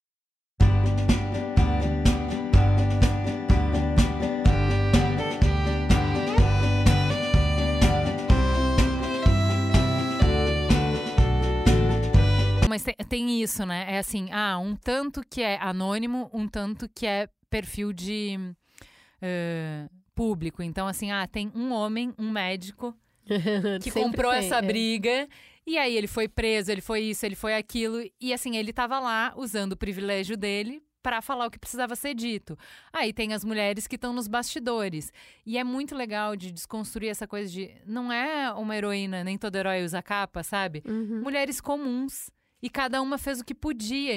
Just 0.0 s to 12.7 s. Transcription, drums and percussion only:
0.61 kick, snare
0.86 snare
0.97 snare
1.09 kick, snare, hi-hat pedal
1.34 snare
1.57 kick, snare
1.81 snare
2.05 kick, snare, hi-hat pedal
2.30 snare
2.54 kick, snare
2.78 snare
2.90 snare
3.02 kick, snare, hi-hat pedal
3.26 snare
3.50 kick, snare
3.74 snare
3.98 kick, snare, hi-hat pedal
4.22 snare
4.46 kick, snare
4.70 snare
4.93 kick, snare, hi-hat pedal
5.18 snare
5.30 snare
5.42 kick, snare
5.66 snare
5.90 kick, snare, hi-hat pedal
6.15 snare
6.26 snare
6.38 kick, snare
6.62 snare
6.86 kick, snare, hi-hat pedal
7.10 snare
7.22 snare
7.34 kick, snare
7.58 snare
7.81 kick, snare, hi-hat pedal
8.06 snare
8.18 snare
8.30 kick, snare
8.54 snare
8.78 kick, snare, hi-hat pedal
9.02 snare
9.14 snare
9.26 kick, snare
9.50 snare
9.74 kick, snare, hi-hat pedal
9.98 snare
10.10 snare
10.21 kick, snare
10.46 snare
10.70 kick, snare, hi-hat pedal
10.94 snare
11.06 snare
11.18 kick, snare
11.42 snare
11.66 kick, snare, hi-hat pedal
11.90 snare
12.02 snare
12.14 kick, snare
12.38 snare
12.62 kick, snare, hi-hat pedal

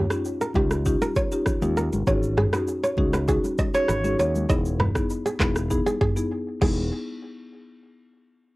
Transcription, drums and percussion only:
0.10 cross-stick, shaker
0.25 shaker
0.41 shaker
0.54 kick, high conga
0.71 cross-stick, shaker
0.86 kick, shaker
1.01 high conga, shaker
1.16 kick, high conga, shaker
1.32 shaker
1.46 kick, cross-stick, low conga, shaker
1.62 high conga, shaker
1.77 shaker
1.93 high conga, shaker
2.07 kick, low conga, shaker
2.23 shaker
2.37 cross-stick, mid tom, high conga
2.53 cross-stick, shaker
2.68 shaker
2.84 shaker
2.97 kick, high conga
3.13 cross-stick, shaker
3.28 kick, shaker
3.44 high conga, shaker
3.58 kick, high conga, shaker
3.74 shaker
3.88 cross-stick, low conga, shaker
4.04 high conga, shaker
4.20 shaker
4.35 high conga, shaker
4.50 kick, low conga, shaker
4.65 shaker
4.80 cross-stick, mid tom, high conga
4.95 kick, cross-stick, shaker
5.10 shaker
5.26 shaker
5.39 kick, clap, high conga, shaker
5.56 cross-stick, shaker
5.71 kick, shaker
5.87 high conga, shaker
6.01 kick, mid tom, high conga
6.17 shaker
6.62 kick, crash, high conga

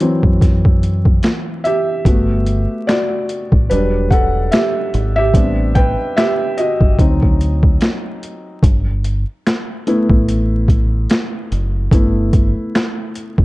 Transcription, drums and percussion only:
0.00 closed hi-hat
0.23 kick
0.41 kick, snare, closed hi-hat
0.65 kick
0.83 closed hi-hat
1.05 kick
1.23 finger snap, snare, closed hi-hat
1.65 closed hi-hat
2.05 kick, closed hi-hat
2.46 closed hi-hat
2.89 finger snap, snare, closed hi-hat
3.29 closed hi-hat
3.52 kick
3.71 closed hi-hat
4.11 kick, closed hi-hat
4.52 finger snap, snare, closed hi-hat
4.94 closed hi-hat
5.34 kick, closed hi-hat
5.75 kick, closed hi-hat
6.17 finger snap, snare, closed hi-hat
6.58 closed hi-hat
6.81 kick
6.99 kick, closed hi-hat
7.22 kick
7.41 closed hi-hat
7.63 kick
7.81 finger snap, snare, closed hi-hat
8.23 closed hi-hat
8.63 kick, closed hi-hat
9.04 closed hi-hat
9.46 finger snap, snare, closed hi-hat
9.87 closed hi-hat
10.10 kick
10.29 closed hi-hat
10.68 kick, closed hi-hat
11.10 finger snap, snare, closed hi-hat
11.52 closed hi-hat
11.91 kick, closed hi-hat
12.33 kick, closed hi-hat
12.75 finger snap, snare, closed hi-hat
13.15 closed hi-hat
13.38 kick

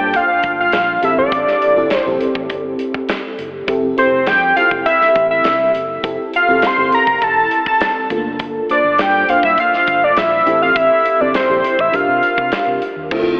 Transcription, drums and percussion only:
0.13 kick, closed hi-hat
0.43 kick, closed hi-hat
0.72 snare, closed hi-hat
1.03 closed hi-hat
1.32 kick, closed hi-hat
1.47 snare
1.62 closed hi-hat
1.90 snare, closed hi-hat
2.21 closed hi-hat
2.35 kick
2.50 kick, closed hi-hat
2.79 closed hi-hat
2.94 kick
3.09 snare, closed hi-hat
3.39 closed hi-hat
3.68 kick, closed hi-hat
3.98 closed hi-hat
4.27 snare, closed hi-hat
4.57 closed hi-hat
4.71 kick
4.86 kick, closed hi-hat
5.01 snare
5.15 kick, closed hi-hat
5.44 snare, closed hi-hat
5.75 closed hi-hat
6.04 kick, closed hi-hat
6.34 closed hi-hat
6.62 snare, closed hi-hat
6.92 closed hi-hat
7.07 kick
7.22 kick, closed hi-hat
7.51 closed hi-hat
7.66 kick
7.81 snare, closed hi-hat
8.10 kick, closed hi-hat
8.39 kick, closed hi-hat
8.69 closed hi-hat
8.99 snare, closed hi-hat
9.29 closed hi-hat
9.43 kick
9.58 kick, closed hi-hat
9.73 snare
9.87 kick, closed hi-hat
10.17 snare, closed hi-hat
10.47 closed hi-hat
10.76 kick, closed hi-hat
11.06 closed hi-hat
11.34 snare, closed hi-hat
11.64 closed hi-hat
11.79 kick
11.94 kick, closed hi-hat
12.23 closed hi-hat
12.38 kick
12.52 snare, closed hi-hat
12.82 closed hi-hat
13.11 kick, crash

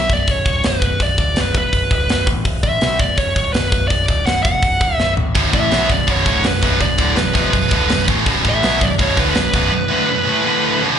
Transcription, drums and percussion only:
0.10 kick, open hi-hat
0.27 kick, open hi-hat
0.46 kick, open hi-hat
0.64 snare, open hi-hat
0.82 kick, open hi-hat
1.00 kick, open hi-hat
1.18 kick, open hi-hat
1.36 snare, open hi-hat
1.55 kick, open hi-hat
1.73 kick, open hi-hat
1.91 kick, open hi-hat
2.09 snare, open hi-hat
2.27 kick, open hi-hat
2.45 kick, open hi-hat
2.63 kick, open hi-hat
2.81 snare, open hi-hat
2.99 kick, open hi-hat
3.18 kick, open hi-hat
3.36 kick, open hi-hat
3.54 snare, open hi-hat
3.72 kick, open hi-hat
3.90 kick, open hi-hat
4.08 kick, open hi-hat
4.27 snare, open hi-hat
4.45 kick, open hi-hat
4.62 kick, open hi-hat
4.81 kick, open hi-hat
5.00 snare
5.17 floor tom
5.35 kick, open hi-hat
5.53 kick, open hi-hat
5.71 snare, open hi-hat
5.90 kick, open hi-hat
6.08 kick, open hi-hat
6.26 kick, open hi-hat
6.44 snare, open hi-hat
6.63 kick, open hi-hat
6.81 kick, open hi-hat
6.98 kick, open hi-hat
7.16 snare, open hi-hat
7.35 kick, open hi-hat
7.53 kick, open hi-hat
7.71 kick, open hi-hat
7.90 snare, open hi-hat
8.08 kick, open hi-hat
8.26 kick, open hi-hat
8.45 kick, open hi-hat
8.63 snare, open hi-hat
8.81 kick, open hi-hat
8.99 kick, open hi-hat
9.17 kick, open hi-hat
9.35 snare, open hi-hat
9.53 kick, open hi-hat

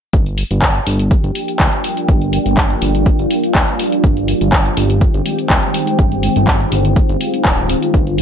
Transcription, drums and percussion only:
0.13 kick, closed hi-hat
0.26 closed hi-hat
0.38 open hi-hat
0.51 closed hi-hat
0.62 kick, clap, closed hi-hat
0.75 closed hi-hat
0.87 open hi-hat
0.99 closed hi-hat
1.11 kick, closed hi-hat
1.24 closed hi-hat
1.35 open hi-hat
1.48 closed hi-hat
1.60 kick, clap, closed hi-hat
1.73 closed hi-hat
1.84 open hi-hat
1.97 closed hi-hat
2.09 kick, closed hi-hat
2.22 closed hi-hat
2.33 open hi-hat
2.46 closed hi-hat
2.57 kick, clap, closed hi-hat
2.70 closed hi-hat
2.82 open hi-hat
2.95 closed hi-hat
3.06 kick, closed hi-hat
3.19 closed hi-hat
3.31 open hi-hat
3.44 closed hi-hat
3.55 kick, clap, closed hi-hat
3.68 closed hi-hat
3.79 open hi-hat
3.92 closed hi-hat
4.04 kick, closed hi-hat
4.17 closed hi-hat
4.28 open hi-hat
4.41 closed hi-hat
4.53 kick, clap, closed hi-hat
4.66 closed hi-hat
4.77 open hi-hat
4.90 closed hi-hat
5.01 kick, closed hi-hat
5.14 closed hi-hat
5.26 open hi-hat
5.39 closed hi-hat
5.50 kick, clap, closed hi-hat
5.63 closed hi-hat
5.74 open hi-hat
5.87 closed hi-hat
5.99 kick, closed hi-hat
6.12 closed hi-hat
6.23 open hi-hat
6.36 closed hi-hat
6.47 kick, clap, closed hi-hat
6.60 closed hi-hat
6.72 open hi-hat
6.85 closed hi-hat
6.96 kick, closed hi-hat
7.09 closed hi-hat
7.21 open hi-hat
7.34 closed hi-hat
7.45 kick, clap, closed hi-hat
7.58 closed hi-hat
7.69 open hi-hat
7.83 closed hi-hat
7.94 kick, closed hi-hat
8.07 closed hi-hat
8.18 open hi-hat

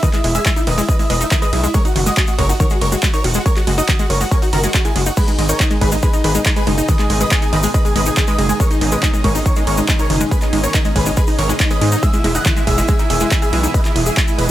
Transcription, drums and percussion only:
0.03 kick, closed hi-hat, shaker
0.13 clap, closed hi-hat, shaker
0.24 open hi-hat, ride
0.35 closed hi-hat, shaker
0.46 kick, clap, closed hi-hat, shaker
0.56 closed hi-hat, shaker
0.67 open hi-hat, ride
0.78 open hi-hat, shaker
0.88 kick, closed hi-hat, shaker
0.99 open hi-hat, shaker
1.10 open hi-hat, ride
1.21 closed hi-hat, shaker
1.31 kick, clap, closed hi-hat, shaker
1.42 closed hi-hat, shaker
1.53 open hi-hat, ride
1.64 closed hi-hat, shaker
1.74 kick, closed hi-hat, shaker
1.85 closed hi-hat, shaker
1.96 open hi-hat, ride
2.06 closed hi-hat, shaker
2.17 kick, clap, closed hi-hat, shaker
2.27 closed hi-hat, shaker
2.39 kick, open hi-hat, ride
2.49 open hi-hat, shaker
2.60 kick, closed hi-hat, shaker
2.70 closed hi-hat, shaker
2.81 open hi-hat, ride
2.92 closed hi-hat, shaker
3.02 kick, clap, closed hi-hat, shaker
3.14 closed hi-hat, shaker
3.24 open hi-hat, ride
3.34 closed hi-hat, shaker
3.46 kick, closed hi-hat, shaker
3.56 clap, closed hi-hat, shaker
3.67 open hi-hat, ride
3.78 closed hi-hat, shaker
3.89 kick, clap, closed hi-hat, shaker
3.99 closed hi-hat, shaker
4.10 open hi-hat, ride
4.21 open hi-hat, shaker
4.31 kick, closed hi-hat, shaker
4.42 open hi-hat, shaker
4.53 open hi-hat, ride
4.63 closed hi-hat, shaker
4.74 kick, clap, closed hi-hat, shaker
4.85 closed hi-hat, shaker
4.96 open hi-hat, ride
5.06 closed hi-hat, shaker
5.17 kick, closed hi-hat, crash, shaker
5.28 closed hi-hat, shaker
5.39 open hi-hat, ride
5.49 closed hi-hat, shaker
5.60 kick, clap, closed hi-hat, shaker
5.71 closed hi-hat, shaker
5.81 kick, open hi-hat, ride
5.92 open hi-hat, shaker
6.03 kick, closed hi-hat, shaker
6.13 closed hi-hat, shaker
6.24 open hi-hat, ride
6.35 closed hi-hat, shaker
6.45 kick, clap, closed hi-hat, shaker
6.56 closed hi-hat, shaker
6.67 open hi-hat, ride
6.78 closed hi-hat, shaker
6.88 kick, closed hi-hat, shaker
6.99 clap, closed hi-hat, shaker
7.10 open hi-hat, ride
7.20 closed hi-hat, shaker
7.31 kick, clap, closed hi-hat, shaker
7.42 closed hi-hat, shaker
7.53 open hi-hat, ride
7.63 open hi-hat, shaker
7.74 kick, closed hi-hat, shaker
7.85 open hi-hat, shaker
7.96 open hi-hat, ride
8.06 closed hi-hat, shaker
8.17 kick, clap, closed hi-hat, shaker
8.27 closed hi-hat, shaker
8.39 open hi-hat, ride
8.49 closed hi-hat, shaker
8.60 kick, closed hi-hat, shaker
8.71 closed hi-hat, shaker
8.81 open hi-hat, ride
8.92 closed hi-hat, shaker
9.03 kick, clap, closed hi-hat, shaker
9.13 closed hi-hat, shaker
9.24 kick, open hi-hat, ride
9.35 open hi-hat, shaker
9.46 kick, closed hi-hat, shaker
9.56 closed hi-hat, shaker
9.67 open hi-hat, ride
9.77 closed hi-hat, shaker
9.89 kick, clap, closed hi-hat, shaker
9.99 closed hi-hat, shaker
10.10 open hi-hat, ride
10.21 closed hi-hat, shaker
10.31 kick, closed hi-hat, shaker
10.41 clap, closed hi-hat, shaker
10.53 open hi-hat, ride
10.64 closed hi-hat, shaker
10.74 kick, clap, closed hi-hat, shaker
10.85 closed hi-hat, shaker
10.96 kick, open hi-hat, ride
11.06 open hi-hat, shaker
11.17 kick, closed hi-hat, shaker
11.27 open hi-hat, shaker
11.39 open hi-hat, ride
11.49 closed hi-hat, shaker
11.59 kick, clap, closed hi-hat, shaker
11.71 closed hi-hat, shaker
11.81 open hi-hat, ride
11.92 closed hi-hat, shaker
12.03 kick, closed hi-hat, shaker
12.13 closed hi-hat, shaker
12.24 open hi-hat, ride
12.35 closed hi-hat, shaker
12.45 kick, clap, closed hi-hat, shaker
12.56 closed hi-hat, shaker
12.67 kick, open hi-hat, ride
12.78 open hi-hat, shaker
12.88 kick, closed hi-hat, shaker
12.99 closed hi-hat, shaker
13.10 open hi-hat, ride
13.20 closed hi-hat, shaker
13.31 kick, clap, closed hi-hat, shaker
13.42 closed hi-hat, shaker
13.53 open hi-hat, ride
13.64 closed hi-hat, shaker
13.74 kick, closed hi-hat, shaker
13.85 clap, closed hi-hat, shaker
13.96 open hi-hat, ride
14.06 closed hi-hat, shaker
14.17 kick, clap, closed hi-hat, shaker
14.28 closed hi-hat, shaker
14.39 open hi-hat, ride

